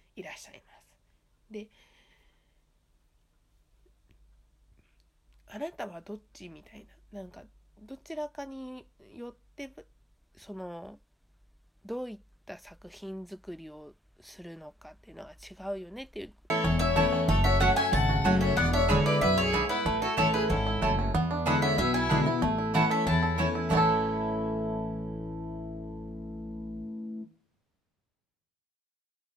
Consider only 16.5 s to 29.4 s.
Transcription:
Already playing: steel-string acoustic guitar A2 E3 A3 C#4 E4, five-string banjo A3 A4, mandolin C#5
16.50 five-string banjo E4, fiddle A4
16.64 upright bass E1, steel-string acoustic guitar E2, five-string banjo C#4
16.79 five-string banjo E4, fiddle C#5, mandolin E5
16.96 steel-string acoustic guitar E3 A3 C#4 E4, mandolin A3 E4 C#5 A5, five-string banjo A3
17.12 five-string banjo C#4
17.28 upright bass F#1, steel-string acoustic guitar F#2, five-string banjo A3, fiddle A4, mandolin C#5
17.44 five-string banjo F#4, fiddle C#5, mandolin E5
17.60 steel-string acoustic guitar F#3 A3 C#4 F#4, mandolin A3 F#4 C#5 F#5, five-string banjo A3, fiddle C#5
17.76 five-string banjo C#4, fiddle E5, mandolin G#5
17.92 upright bass G#1, steel-string acoustic guitar C#3, five-string banjo A3, fiddle F#5, mandolin A5
18.09 five-string banjo F#4
18.24 upright bass F#1, steel-string acoustic guitar F#3 A3 C#4 F#4, five-string banjo F#3, mandolin A3 F#4 C#5 F#5
18.41 five-string banjo C#4, fiddle C#5, mandolin E5
18.57 upright bass E1, steel-string acoustic guitar E2, five-string banjo B3, fiddle D5, mandolin F#5
18.73 five-string banjo D4, fiddle C#5, mandolin E5
18.88 steel-string acoustic guitar D3 G#3 B3 E4, mandolin D4 G#4 C#5 E5 B5, five-string banjo E4, fiddle G#4
19.06 five-string banjo E4, fiddle B4, mandolin D5
19.21 upright bass B1, steel-string acoustic guitar F#2, five-string banjo B3, fiddle B4, mandolin E5
19.37 five-string banjo E4, fiddle G#4, mandolin C#5
19.53 steel-string acoustic guitar G#2, mandolin D4 G#4 E5 B5, five-string banjo E4
19.69 five-string banjo B3, fiddle E4, mandolin B4
19.85 upright bass A1, steel-string acoustic guitar A2, five-string banjo A3
20.02 five-string banjo E4, fiddle F#4, mandolin A4
20.17 upright bass A1, steel-string acoustic guitar E3 A3 C#4 E4, mandolin A3 E4 C#5 A5, five-string banjo A4, fiddle A4
20.33 five-string banjo E4, fiddle G#4, mandolin B4
20.50 upright bass G#1, steel-string acoustic guitar G#2, five-string banjo C#4, fiddle E4, mandolin A4
20.67 five-string banjo E4
20.81 upright bass F#1, steel-string acoustic guitar F#2, mandolin A3 E4 C#5 A5, five-string banjo A3
20.99 five-string banjo C#4
21.14 upright bass E2, steel-string acoustic guitar E2, five-string banjo B3
21.31 five-string banjo D4
21.46 steel-string acoustic guitar D3 G#3 B3 E4, mandolin D4 G#4 E5 F#5 B5, fiddle D4, five-string banjo E4
21.62 five-string banjo B3, fiddle C#4, mandolin E5
21.78 upright bass B1, steel-string acoustic guitar B2, fiddle B3, five-string banjo E4, mandolin E5
21.94 five-string banjo E4, fiddle E4, mandolin G#5
22.09 steel-string acoustic guitar D3 G#3 B3 E4, mandolin D4 G#4 E5 B5, five-string banjo E4
22.26 steel-string acoustic guitar B3 E4, five-string banjo E4
22.42 upright bass A1, steel-string acoustic guitar A2, five-string banjo A3
22.58 five-string banjo E4
22.74 steel-string acoustic guitar E3 A3 C#4 E4, mandolin A3 E4 C#5 F#5 A5, five-string banjo A3, fiddle C#4
22.90 fiddle C#4, five-string banjo A4, mandolin E5
23.06 upright bass E2, steel-string acoustic guitar E2, five-string banjo C#4, fiddle E4, mandolin A5
23.23 five-string banjo A4
23.38 steel-string acoustic guitar E3 A3 C#4 E4, mandolin A3 E4 C#5 A5, five-string banjo C#4
23.55 five-string banjo E4
23.69 upright bass A1, steel-string acoustic guitar A2 E3 A3 C#4 E4, mandolin A3 E4 C#5 A5, five-string banjo A3
23.73 five-string banjo C#4 E4 A4

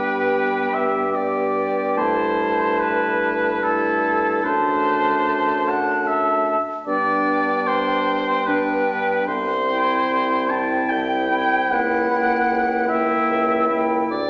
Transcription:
Already playing: bassoon G2, french horn B3, clarinet G4, oboe B4, flute G5
0.74 oboe E5
1.13 french horn B3, clarinet G4, oboe D5, flute G5
1.97 french horn A3, clarinet E4, oboe C5, flute A5
2.81 oboe B4
3.62 french horn A3, clarinet E4, oboe A4, flute A5
4.43 bassoon F#2, french horn A3, clarinet D4, oboe C5, flute A5
5.69 oboe F#5
6.07 oboe E5
6.87 bassoon G2, french horn B3, clarinet D4, oboe D5, flute G5
7.67 oboe C5
8.47 french horn B3, clarinet D4, oboe B4, flute G5
9.27 bassoon C2, oboe C5
9.70 french horn C4, clarinet E4, flute G5
10.11 bassoon C2
10.49 french horn C4, clarinet E4, flute G5, oboe A5
10.89 bassoon C2, oboe G5
11.30 french horn C4, clarinet E4, flute G5
11.70 bassoon C#2, french horn A#3, clarinet E4, oboe F#5, flute G5
12.10 french horn A#3, clarinet E4, flute G5
12.51 bassoon C#2
12.88 french horn A#3, clarinet E4, oboe E5, flute G5
13.30 bassoon C#2
13.69 french horn A#3, clarinet E4, flute G5
14.11 bassoon D2, oboe D5

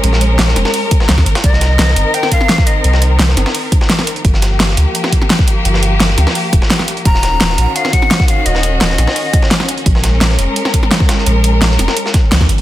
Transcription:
Already playing: string section G#3 C#4 A#4
0.04 sub bass A#1, closed hi-hat
0.13 snare
0.21 closed hi-hat
0.39 sub bass A#1, snare, closed hi-hat
0.48 snare
0.56 sub bass F1, snare, closed hi-hat
0.65 snare
0.74 closed hi-hat, open hi-hat
0.91 kick, closed hi-hat
1.00 snare
1.09 sub bass C#2, snare, closed hi-hat
1.18 sub bass D#2, kick, snare
1.26 sub bass G#1, closed hi-hat
1.35 snare, closed hi-hat
1.44 sub bass C2, string section D#3 C4, flute D#5, kick, closed hi-hat
1.53 snare
1.61 snare, closed hi-hat
1.79 sub bass C2, snare, closed hi-hat
1.88 snare
1.96 sub bass G1, closed hi-hat
2.14 flute G5, closed hi-hat
2.23 snare
2.32 flute F5, kick, closed hi-hat
2.41 snare
2.49 snare, closed hi-hat
2.58 kick, snare
2.67 flute D#5, closed hi-hat
2.84 sub bass C2, closed hi-hat
2.93 snare
3.02 closed hi-hat
3.19 sub bass C2, snare, closed hi-hat
3.28 snare
3.37 sub bass G1, snare, closed hi-hat
3.46 snare
3.54 closed hi-hat, open hi-hat
3.72 kick, closed hi-hat
3.81 snare
3.90 snare, closed hi-hat
3.99 snare
4.07 closed hi-hat
4.16 closed hi-hat
4.25 sub bass G1, string section F3 A#3 G4, kick, closed hi-hat
4.34 snare
4.42 snare, closed hi-hat
4.60 sub bass G1, snare, closed hi-hat
4.69 snare
4.77 sub bass D2, closed hi-hat
4.95 closed hi-hat
5.04 snare
5.12 kick, closed hi-hat
5.22 snare
5.30 snare, closed hi-hat
5.39 kick, snare
5.48 closed hi-hat
5.65 sub bass G1, closed hi-hat
5.74 snare
5.83 closed hi-hat
6.00 sub bass G1, snare, closed hi-hat
6.09 snare
6.18 sub bass D2, snare, closed hi-hat
6.27 snare
6.35 closed hi-hat, open hi-hat
6.53 sub bass D1, kick, closed hi-hat
6.62 snare
6.70 snare, closed hi-hat
6.79 snare
6.88 closed hi-hat
6.97 closed hi-hat
7.05 sub bass D#1, string section D#3 C#4 F#4, flute A#5, kick, closed hi-hat
7.14 snare
7.23 snare, closed hi-hat
7.40 sub bass D#1, snare, closed hi-hat
7.50 snare
7.58 sub bass A#1, closed hi-hat
7.76 flute F5, closed hi-hat
7.85 snare
7.93 flute F#5, kick, closed hi-hat
8.02 snare
8.11 snare, closed hi-hat
8.20 kick, snare
8.28 flute F5, closed hi-hat
8.46 sub bass D#1, flute D#5, closed hi-hat
8.55 snare
8.63 closed hi-hat
8.81 sub bass D#1, flute D#5, snare, closed hi-hat
8.90 snare
8.98 sub bass A#1, snare, closed hi-hat
9.07 snare
9.16 closed hi-hat, open hi-hat
9.33 kick, closed hi-hat
9.42 snare
9.51 snare, closed hi-hat
9.60 snare
9.68 closed hi-hat
9.78 closed hi-hat
9.86 sub bass A#1, string section G#3 A#4, kick, closed hi-hat
9.95 snare
10.04 snare, closed hi-hat
10.21 sub bass A#1, snare, closed hi-hat
10.30 snare
10.39 sub bass F1, closed hi-hat
10.56 closed hi-hat
10.65 snare
10.74 kick, closed hi-hat
10.83 snare
10.91 snare, closed hi-hat
11.00 kick, snare
11.09 snare, closed hi-hat
11.18 snare
11.26 sub bass A#1, closed hi-hat
11.44 closed hi-hat
11.62 sub bass A#1, snare, closed hi-hat
11.71 snare
11.79 sub bass F1, snare, closed hi-hat
11.88 snare
11.97 closed hi-hat
12.06 snare
12.14 kick, snare, closed hi-hat
12.32 sub bass C#2, snare, closed hi-hat
12.41 sub bass D#2, kick, snare
12.49 sub bass G#1, closed hi-hat
12.58 closed hi-hat

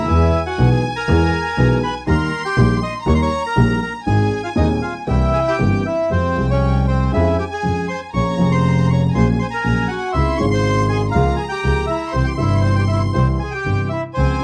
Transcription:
Already playing: bandoneon E4 E5
0.03 grand piano D#2
0.08 grand piano E2 E3 G#3 B3 G#4, double bass E2, violin section G#5
0.46 bandoneon F#4 F#5
0.58 grand piano B1 B2 E3 G#3 B3 G#4, double bass B1
0.71 bandoneon G#4 G#5
0.96 bandoneon A#4 A#5
1.08 double bass E2, grand piano E2 E3 G#3 B3 G#4
1.57 double bass B1, grand piano B1 B2 E3 G#3 B3 G#4
1.83 bandoneon B4 B5
2.07 grand piano D#2 D#3 G3 A#3 G4, double bass D#2, bandoneon A#4 A#5, violin section C6
2.45 bandoneon G4 G5
2.57 double bass A#1, grand piano A#1 A#2 D#3 G3 A#3 G4
2.83 bandoneon D#5 D#6
3.06 grand piano D#2 D#3 G3 A#3 G4, double bass D#2, bandoneon C#5 C#6, violin section A#5
3.15 bandoneon C6
3.22 bandoneon C#5 C#6
3.46 bandoneon A#4 A#5
3.56 grand piano A#1 A#2 D#3 G3 A#3 G4, double bass A#1
3.81 bandoneon A#4 A#5
4.04 grand piano G#1 G#2 D#3 G#3 C4 G#4, double bass G#1, bandoneon G#4 G#5, violin section G#5
4.44 bandoneon F4 F5
4.55 grand piano D#1 D#2 D#3 G#3 C4 G#4, double bass D#2, bandoneon D#4 D#5
4.82 bandoneon F4 F5
5.07 grand piano C2 C3 E3 A#3 C4 G4, double bass C2, bandoneon E4 E5, violin section G5
5.34 bandoneon G#4 G#5
5.48 bandoneon G4 G5
5.59 grand piano G1 G2 E3 A#3 C4 G4, double bass G1
5.86 bandoneon E4 E5
6.10 double bass F2, grand piano F2 F3 G#3 C4 G4, bandoneon C4 C5, violin section G5
6.35 double bass C2, grand piano C2 F3 G3 G#3 G4
6.50 bandoneon C#4 C#5
6.88 bandoneon C4 C5
7.12 grand piano F2 F3 G#3 C#4 G#4, double bass F2, bandoneon E4 E5, violin section G#5
7.38 bandoneon G4 G5
7.51 bandoneon G#4 G#5
7.63 grand piano F2 F3 G#3 C#4 G#4, double bass F2
7.88 bandoneon C5 C6
8.13 grand piano A#1 A#2 F3 A#3 C#4 G#4, double bass A#1, bandoneon C#5 C#6, violin section A#5
8.37 grand piano F1 F2 F3 A#3 C#4 G#4, double bass F1
8.52 bandoneon C5 C6
8.90 bandoneon C#5 C#6
9.13 grand piano A#1 A#2 F#3 A#3 C#4 G#4, double bass A#1, violin section G#5, bandoneon C6
9.17 bandoneon C5
9.39 bandoneon C5 C6
9.51 bandoneon A#4 A#5
9.64 grand piano A#1 A#2 F#3 A#3 C#4 G#4, double bass A#1
9.88 bandoneon F#4 F#5
10.13 grand piano C#2 C#3 G#3 C4 F4, double bass C#2, bandoneon E4 E5, violin section C6
10.37 grand piano G#1 G#2 C#3 G#3 C4, double bass G#1, bandoneon C#5 C#6
10.42 grand piano F4
10.51 bandoneon C5 C6
10.89 bandoneon G#4 G#5
11.11 double bass C#2, grand piano C#2 C#3 F3 A#3 F4, bandoneon F4 F5, violin section A#5
11.36 bandoneon G#4 G#5
11.49 bandoneon G4 G5
11.64 double bass C#2, grand piano C#2 C#3 F3 A#3 F4
11.87 bandoneon E4 E5
12.12 grand piano C2 C3 E3 G3 E4, double bass C2, bandoneon C4 C5, violin section C6
12.24 bandoneon G4 G5
12.37 grand piano G1 G2 C3 E3 G3 E4, double bass G1, bandoneon E5
12.41 bandoneon E4
12.61 bandoneon C4 C5
12.76 bandoneon G4 G5
12.88 bandoneon E4 E5
13.13 grand piano C2 C3 E3 G3 E4, double bass C2, bandoneon C4 C5
13.40 bandoneon G#4 G#5
13.51 bandoneon G4 G5
13.65 double bass G1, grand piano G1 G2 C3 E3 G3 E4
13.89 bandoneon E4 E5
14.14 grand piano C#2 C#3 F3 G#3 F4, double bass C#2, bandoneon C4 C5, violin section G#5

